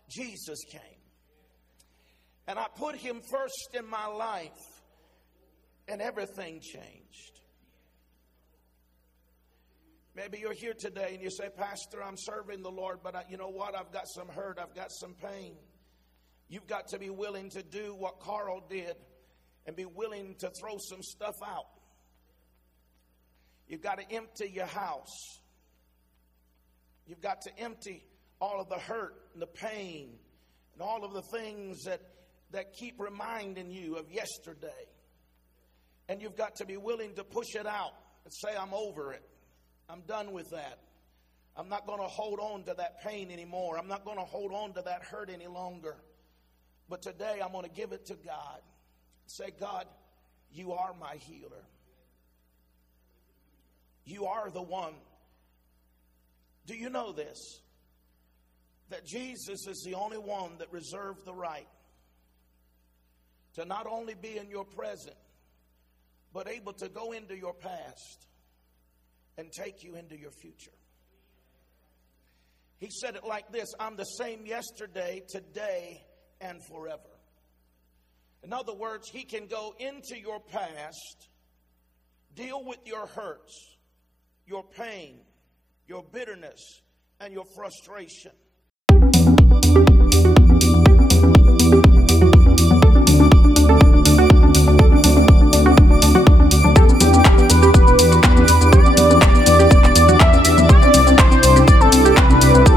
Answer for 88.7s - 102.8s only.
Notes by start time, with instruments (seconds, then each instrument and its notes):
88.89 detuned saw bass E2, analog synth pad E3 B3 D4 G4, synth arpeggio sound G4, synth texture D5 D6, kick
89.02 synth arpeggio sound B3, high conga
89.13 detuned saw bass E2, synth arpeggio sound B3, open hi-hat, low conga
89.27 synth arpeggio sound B3, high conga
89.38 detuned saw bass E1, kick
89.51 synth arpeggio sound B3
89.63 detuned saw bass E2, synth arpeggio sound B3, open hi-hat
89.76 synth arpeggio sound G4, high conga
89.87 detuned saw bass E1, synth arpeggio sound B3, kick
90.00 synth arpeggio sound B3
90.12 detuned saw bass E2, synth arpeggio sound B3, open hi-hat
90.25 synth arpeggio sound F#4
90.36 detuned saw bass E2, synth arpeggio sound B3, kick
90.49 synth arpeggio sound B3, high conga
90.61 detuned saw bass E2, open hi-hat
90.74 detuned saw bass E2, synth arpeggio sound B3
90.86 analog synth pad E4, synth arpeggio sound G4, kick
90.99 synth arpeggio sound B3, high conga
91.10 detuned saw bass E2, synth arpeggio sound B3, open hi-hat, low conga
91.23 synth arpeggio sound B3, high conga
91.35 detuned saw bass E1, kick
91.48 synth arpeggio sound B3
91.59 detuned saw bass E2, synth arpeggio sound B3, open hi-hat
91.72 synth arpeggio sound G4, high conga
91.84 detuned saw bass E1, synth arpeggio sound B3, kick
91.97 synth arpeggio sound B3
92.09 detuned saw bass E2, synth arpeggio sound B3, open hi-hat
92.21 synth arpeggio sound F#4, low conga
92.33 synth arpeggio sound B3, kick
92.46 synth arpeggio sound B3, high conga
92.58 detuned saw bass E2, open hi-hat
92.71 detuned saw bass E2, synth arpeggio sound B3, low conga
92.82 detuned saw bass D2, analog synth pad D3 A3 C4 F#4, synth arpeggio sound A4, kick
92.95 synth arpeggio sound D4, high conga
93.07 detuned saw bass D2, synth arpeggio sound D4, open hi-hat, low conga
93.20 synth arpeggio sound D4, high conga
93.32 detuned saw bass D1, kick
93.44 synth arpeggio sound D4
93.56 detuned saw bass D2, synth arpeggio sound D4, open hi-hat
93.69 synth arpeggio sound A4, high conga
93.81 detuned saw bass D1, synth arpeggio sound D4, kick
93.94 synth arpeggio sound D4
94.05 detuned saw bass D2, synth arpeggio sound D4, open hi-hat
94.18 synth arpeggio sound F#4
94.30 detuned saw bass D2, synth arpeggio sound D4, kick
94.43 synth arpeggio sound D4, high conga
94.55 detuned saw bass D2, open hi-hat
94.68 detuned saw bass D2, synth arpeggio sound D4
94.79 synth arpeggio sound A4, kick
94.92 synth arpeggio sound D4, high conga
95.04 detuned saw bass D2, synth arpeggio sound D4, open hi-hat, low conga
95.17 synth arpeggio sound D4, high conga
95.28 detuned saw bass D1, kick
95.41 synth arpeggio sound D4
95.53 detuned saw bass D2, synth arpeggio sound D4, open hi-hat
95.66 synth arpeggio sound F#4, high conga
95.77 detuned saw bass D1, synth arpeggio sound D4, kick
95.90 synth arpeggio sound D4
96.02 detuned saw bass D2, synth arpeggio sound D4, open hi-hat
96.15 synth arpeggio sound F#4, low conga
96.27 detuned saw bass D2, synth arpeggio sound D4, kick
96.40 synth arpeggio sound D4, high conga
96.51 detuned saw bass D2, open hi-hat
96.64 detuned saw bass D2, synth arpeggio sound D4, low conga
96.76 detuned saw bass E2, analog synth pad E3 B3 D4 G4, synth arpeggio sound G4, analog synth lead A4, kick, shaker
96.89 synth arpeggio sound B3, high conga, shaker
97.00 detuned saw bass E2, synth arpeggio sound B3, analog synth lead G4, open hi-hat, low conga, shaker
97.13 synth arpeggio sound B3, high conga, shaker
97.25 detuned saw bass E1, kick, clap, shaker
97.38 synth arpeggio sound B3, shaker
97.50 detuned saw bass E2, synth arpeggio sound B3, analog synth lead B4, open hi-hat, shaker
97.63 synth arpeggio sound G4, high conga, shaker
97.74 detuned saw bass E1, synth arpeggio sound B3, kick, shaker
97.87 synth arpeggio sound B3, shaker
97.99 detuned saw bass E2, synth arpeggio sound B3, open hi-hat, shaker
98.12 synth arpeggio sound F#4, shaker
98.23 detuned saw bass E2, synth arpeggio sound B3, analog synth lead B4, kick, clap, shaker
98.36 synth arpeggio sound B3, high conga, shaker
98.48 detuned saw bass E2, open hi-hat, shaker
98.61 detuned saw bass E2, synth arpeggio sound B3, shaker
98.72 detuned saw bass E2, synth arpeggio sound G4, analog synth lead D5, kick, shaker
98.86 synth arpeggio sound B3, high conga, shaker
98.97 detuned saw bass E2, synth arpeggio sound B3, open hi-hat, low conga, shaker
99.10 synth arpeggio sound B3, high conga, shaker
99.22 detuned saw bass E1, kick, clap, shaker
99.35 synth arpeggio sound B3, shaker
99.46 detuned saw bass E2, synth arpeggio sound B3, open hi-hat, shaker
99.59 synth arpeggio sound G4, high conga, shaker
99.71 detuned saw bass E1, synth arpeggio sound B3, kick, shaker
99.84 synth arpeggio sound B3, clap, shaker
99.95 detuned saw bass E2, synth arpeggio sound B3, open hi-hat, shaker
100.08 synth arpeggio sound F#4, low conga, shaker
100.20 detuned saw bass E2, synth arpeggio sound B3, analog synth lead E5, kick, clap, shaker
100.33 synth arpeggio sound B3, high conga, shaker
100.45 detuned saw bass E2, open hi-hat, shaker
100.58 detuned saw bass E2, synth arpeggio sound B3, low conga, shaker
100.69 detuned saw bass C2, analog synth pad C3 C4 E4, synth arpeggio sound G4, analog synth lead D5, kick, shaker
100.82 synth arpeggio sound C4, high conga, shaker
100.94 detuned saw bass C2, synth arpeggio sound C4, open hi-hat, low conga, shaker
101.07 synth arpeggio sound C4, high conga, shaker
101.18 detuned saw bass G1, analog synth lead C5, kick, clap, shaker
101.31 synth arpeggio sound C4, shaker
101.43 detuned saw bass C2, synth arpeggio sound C4, open hi-hat, shaker
101.56 synth arpeggio sound G4, high conga, shaker
101.68 detuned saw bass G1, synth arpeggio sound C4, analog synth lead D5, kick, shaker
101.81 synth arpeggio sound C4, analog synth lead A4, shaker
101.92 detuned saw bass C2, synth arpeggio sound C4, open hi-hat, shaker
102.05 synth arpeggio sound G4, shaker
102.17 detuned saw bass C2, synth arpeggio sound C4, analog synth lead B4, kick, clap, shaker
102.30 synth arpeggio sound C4, high conga, shaker
102.41 detuned saw bass C2, open hi-hat, shaker
102.54 detuned saw bass C2, synth arpeggio sound C4, shaker
102.66 detuned saw bass C2, synth arpeggio sound G4, analog synth lead A4, kick, shaker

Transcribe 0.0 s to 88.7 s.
Jesus came. And I put him first in my life, and everything changed. Maybe you're here today and you say, Pastor, I'm serving the Lord, but I, you know what? I've got some hurt, I've got some pain. You've got to be willing to do what Carl did and be willing to throw some stuff out. You've got to empty your house. You've got to empty all of the hurt and the pain and all of the things that, that keep reminding you of yesterday. And you've got to be willing to push it out and say, I'm over it. I'm done with that. I'm not going to hold on to that pain anymore. I'm not going to hold on to that hurt any longer. But today I'm going to give it to God. Say, God, you are my healer. You are the one. Do you know this? That Jesus is the only one that reserved the right to not only be in your present, but able to go into your past and take you into your future. He said it like this I'm the same yesterday, today, and forever. In other words, He can go into your past, deal with your hurts, your pain, your bitterness, and your frustration,